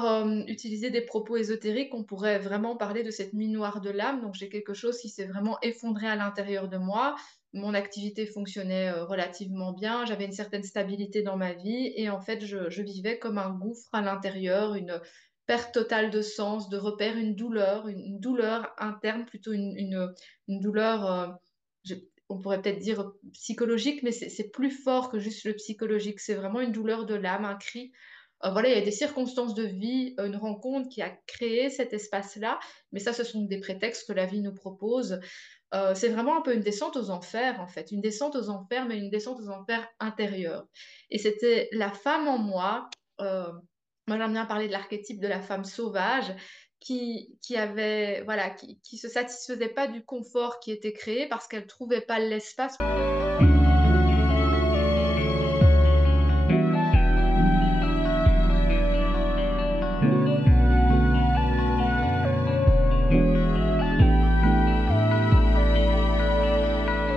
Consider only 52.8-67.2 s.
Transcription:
52.80 53.37 A1 loud
52.80 54.08 A3 medium
52.80 52.96 D4 medium
52.80 53.19 G4 medium
52.80 53.37 G4 medium
52.80 53.37 B4 medium
52.80 53.50 B4 medium
52.80 52.98 D5 loud
52.80 56.45 E5 medium
52.80 53.37 A5 medium
52.96 53.64 D4 medium
52.96 53.24 C#5 medium
53.20 53.50 G4 medium
53.20 53.44 D5 medium
53.39 55.19 D2 loud
53.39 55.17 D3 medium
53.39 53.76 E3 medium
53.39 53.76 A3 medium
53.39 53.77 C#4 medium
53.39 53.77 D4 medium
53.39 56.47 A4 medium
53.39 54.30 F#5 loud
53.39 56.46 C#6 medium
53.43 53.78 F#4 medium
53.64 54.28 C#4 medium
53.83 55.24 E3 medium
53.83 55.25 A3 medium
53.83 55.26 D4 medium
53.83 54.52 F#4 medium
53.88 53.93 F4 medium
53.94 55.30 F#4 medium
54.09 54.72 A3 medium
54.29 54.96 C#4 medium
54.29 54.76 E5 loud
54.53 55.61 F#4 medium
54.73 55.84 A3 medium
54.73 55.20 D5 medium
54.97 55.40 C#4 medium
55.17 55.43 C#2 medium
55.17 56.49 D3 medium
55.17 56.50 C#5 loud
55.41 55.61 D2 medium
55.41 56.04 C#4 medium
55.61 56.46 D2 loud
55.61 56.29 F#4 medium
55.85 56.59 A3 medium
56.05 56.59 C#4 medium
56.29 56.97 F#4 medium
56.48 57.21 E3 medium
56.48 56.92 E3 medium
56.48 57.21 G3 medium
56.48 57.22 B3 medium
56.48 57.22 D4 medium
56.48 59.99 E4 medium
56.48 57.23 F#4 medium
56.48 59.99 E5 medium
56.48 56.73 E5 medium
56.73 57.17 D4 medium
56.73 56.97 A5 loud
56.94 58.22 E1 loud
56.94 58.69 E3 medium
56.94 57.85 G5 loud
57.17 57.81 D4 medium
57.36 58.77 E3 medium
57.36 57.39 F#3 soft
57.36 58.79 B3 medium
57.36 58.79 D4 medium
57.40 58.80 F#3 medium
57.40 58.81 G3 medium
57.62 58.24 G3 medium
57.82 58.49 D4 medium
57.82 58.50 E5 loud
58.05 59.14 F#4 medium
58.26 59.99 E1 loud
58.26 59.37 G3 medium
58.50 58.94 D4 medium
58.50 59.99 D5 loud
58.70 60.12 E3 medium
58.94 59.58 D4 medium
59.14 59.82 F#4 medium
59.38 60.12 G3 medium
59.59 60.26 D4 medium
59.82 60.90 F#4 medium
60.01 60.45 B2 medium
60.01 60.74 D3 medium
60.01 60.74 A3 medium
60.01 60.75 B3 medium
60.01 60.75 C#4 medium
60.01 63.08 B4 medium
60.01 60.25 C#5 medium
60.01 63.08 A5 medium
60.05 60.11 E4 medium
60.12 60.79 F#4 medium
60.26 60.70 D4 medium
60.26 60.36 D5 medium
60.46 62.04 B1 medium
60.46 62.22 B2 medium
60.46 61.38 F#5 loud
60.70 61.35 D4 medium
60.89 62.30 D3 medium
60.89 62.31 A3 medium
60.89 62.31 B3 medium
60.89 62.32 C#4 medium
60.89 61.58 F#4 medium
60.93 62.32 F#4 medium
61.14 61.78 A3 medium
61.35 62.02 D4 medium
61.35 61.79 A5 loud
61.59 62.66 F#4 medium
61.79 62.90 A3 medium
61.79 62.26 F#5 loud
62.02 62.64 F#2 medium
62.02 62.47 D4 medium
62.23 63.21 B2 medium
62.23 63.56 C#5 loud
62.47 63.58 D4 medium
62.67 63.57 E1 loud
62.67 63.21 F#4 medium
62.91 63.21 A3 medium
63.10 63.83 E3 medium
63.10 64.70 E3 medium
63.10 63.18 F#3 medium
63.10 63.84 B3 medium
63.10 63.84 D4 medium
63.10 63.99 G#4 medium
63.10 63.99 E5 medium
63.14 63.87 G#3 medium
63.14 63.85 F#4 medium
63.35 64.09 F#4 medium
63.55 63.81 G#1 medium
63.55 63.99 G#3 medium
63.55 63.83 E5 medium
63.79 63.99 E1 medium
63.79 64.67 D4 medium
63.79 64.03 A5 loud
63.98 64.90 A1 loud
63.98 64.34 E3 medium
63.98 64.35 A3 medium
63.98 65.75 A3 medium
63.98 64.36 B3 medium
63.98 64.36 D4 medium
63.98 67.17 A4 medium
63.98 67.17 E5 medium
63.98 67.17 G5 medium
63.98 64.91 G5 loud
63.98 67.17 B5 medium
64.02 64.37 G4 medium
64.23 64.86 G4 medium
64.42 65.83 E3 medium
64.42 65.84 A3 medium
64.42 65.84 B3 medium
64.42 65.85 D4 medium
64.42 65.10 B4 medium
64.46 65.85 E4 medium
64.67 65.31 D4 medium
64.88 65.30 A2 loud
64.88 65.54 G4 medium
64.88 65.58 E5 medium
65.11 66.18 B4 medium
65.31 67.17 A1 loud
65.31 66.43 D4 medium
65.55 65.98 G4 medium
65.55 67.12 D5 loud
65.76 67.17 A3 medium
65.99 66.63 G4 medium
66.19 66.87 B4 medium
66.43 67.08 D4 medium
66.64 67.17 G4 medium
66.88 67.17 B4 medium
67.08 67.17 D4 medium
67.08 67.17 C#5 medium

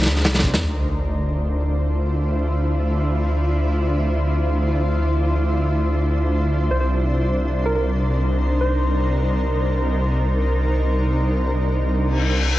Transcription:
0.00 0.59 D4 medium
0.00 0.59 D#4 medium
0.00 0.59 A#4 medium
0.00 0.59 C5 medium
0.00 snare medium
0.00 closed hi-hat medium
0.06 0.27 D2 medium
0.06 snare loud
0.06 closed hi-hat medium
0.16 snare soft
0.24 0.55 C2 loud
0.24 snare loud
0.24 closed hi-hat medium
0.34 snare medium
0.34 closed hi-hat medium
0.39 snare medium
0.39 closed hi-hat medium
0.43 kick medium
0.43 closed hi-hat medium
0.54 0.62 F2 medium
0.54 snare loud
0.54 closed hi-hat medium
0.63 6.69 D2 medium
0.63 12.58 D4 medium
0.63 6.67 E4 medium
0.63 6.67 F4 medium
0.63 12.58 C5 medium
0.63 sub drop medium
6.71 12.58 C2 medium
6.71 12.58 D#4 medium
6.71 12.58 A#4 medium
6.71 6.77 C5 medium
6.80 6.86 C5 medium
7.66 7.72 A#4 medium
7.75 7.81 A#4 medium
8.61 9.14 C5 medium
12.02 reverse cymbal medium

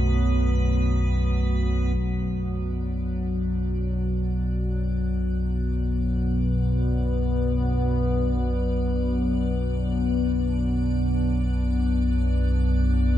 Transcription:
0.00 1.96 B1 medium
0.00 1.97 F#2 medium
0.00 13.18 B2 medium
0.00 13.18 F#3 medium
0.00 1.99 A3 medium
0.00 2.00 B3 medium
0.00 1.99 B4 medium
1.97 13.18 B1 medium
1.97 13.18 F#2 medium
1.97 13.18 D4 medium
1.97 13.18 D5 medium
4.16 13.18 B3 medium

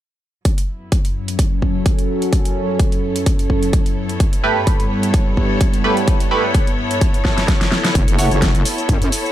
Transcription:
0.45 4.16 F#2 medium
0.45 4.16 F#3 medium
0.45 4.20 F#3 medium
0.45 4.16 C#4 medium
0.45 7.91 A4 medium
0.45 kick loud
0.45 closed hi-hat medium
0.58 9.31 E4 medium
0.58 closed hi-hat soft
0.76 9.31 B3 medium
0.92 kick loud
0.92 closed hi-hat medium
1.05 closed hi-hat soft
1.14 9.31 C#5 medium
1.28 closed hi-hat soft
1.39 kick loud
1.39 closed hi-hat medium
1.48 9.31 A4 medium
1.62 kick medium
1.86 kick loud
1.86 closed hi-hat medium
1.99 closed hi-hat soft
2.22 closed hi-hat soft
2.33 kick loud
2.33 closed hi-hat medium
2.45 closed hi-hat soft
2.79 kick loud
2.79 closed hi-hat medium
2.92 closed hi-hat soft
3.16 closed hi-hat soft
3.26 kick loud
3.26 closed hi-hat medium
3.39 closed hi-hat soft
3.50 kick medium
3.63 closed hi-hat soft
3.73 kick loud
3.73 closed hi-hat medium
3.86 closed hi-hat soft
4.09 closed hi-hat soft
4.20 7.95 G2 medium
4.20 7.91 G2 medium
4.20 7.91 G3 medium
4.20 7.91 B3 medium
4.20 kick loud
4.20 closed hi-hat medium
4.33 closed hi-hat soft
4.44 5.82 A3 medium
4.44 5.82 G4 medium
4.44 5.82 B4 loud
4.67 kick loud
4.67 closed hi-hat medium
4.80 closed hi-hat soft
5.03 closed hi-hat soft
5.14 kick loud
5.14 closed hi-hat medium
5.37 kick medium
5.61 kick loud
5.61 closed hi-hat medium
5.74 closed hi-hat soft
5.84 5.97 A3 medium
5.84 5.97 G4 medium
5.84 5.97 B4 loud
5.97 closed hi-hat soft
6.08 kick loud
6.08 closed hi-hat medium
6.20 closed hi-hat soft
6.31 6.44 A3 medium
6.31 6.44 G4 medium
6.31 6.44 B4 medium
6.54 kick loud
6.54 closed hi-hat medium
6.67 closed hi-hat soft
6.91 closed hi-hat soft
7.01 kick loud
7.01 closed hi-hat medium
7.14 closed hi-hat soft
7.25 kick medium
7.25 snare medium
7.38 snare medium
7.38 closed hi-hat soft
7.48 kick loud
7.48 snare medium
7.48 closed hi-hat medium
7.61 snare medium
7.61 closed hi-hat soft
7.72 snare medium
7.85 snare medium
7.85 closed hi-hat soft
7.95 8.06 F#1 medium
7.95 kick loud
7.95 closed hi-hat medium
7.95 shaker soft
8.08 8.29 F#1 medium
8.08 closed hi-hat medium
8.08 shaker soft
8.19 9.31 A3 medium
8.19 9.31 F#4 medium
8.19 9.31 C#5 loud
8.19 open hi-hat loud
8.19 shaker medium
8.31 8.64 F#1 medium
8.31 closed hi-hat soft
8.31 shaker soft
8.42 kick loud
8.42 snare loud
8.42 closed hi-hat medium
8.42 shaker soft
8.55 closed hi-hat soft
8.55 shaker soft
8.65 open hi-hat loud
8.65 shaker medium
8.78 closed hi-hat soft
8.78 shaker soft
8.89 9.11 F#2 loud
8.89 kick loud
8.89 closed hi-hat medium
8.89 shaker soft
9.02 closed hi-hat medium
9.02 shaker soft
9.12 open hi-hat loud
9.12 shaker medium
9.26 shaker soft

